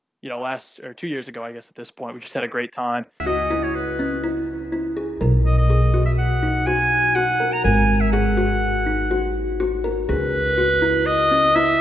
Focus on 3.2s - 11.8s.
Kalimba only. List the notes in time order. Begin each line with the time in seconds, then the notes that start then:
3.26 F#4
3.51 E4
3.99 C#4
4.24 E4
4.72 E4
4.97 G#4
5.21 A#4
5.70 G#4
5.94 F#4
6.43 D#4
6.67 F#4
7.16 F#4
7.40 A#4
7.64 A#4
8.13 G#4
8.37 F#4
8.86 D#4
9.11 F#4
9.60 F#4
9.84 A#4
10.09 G#4
10.58 F#4
10.82 E4
11.31 C#4
11.56 E4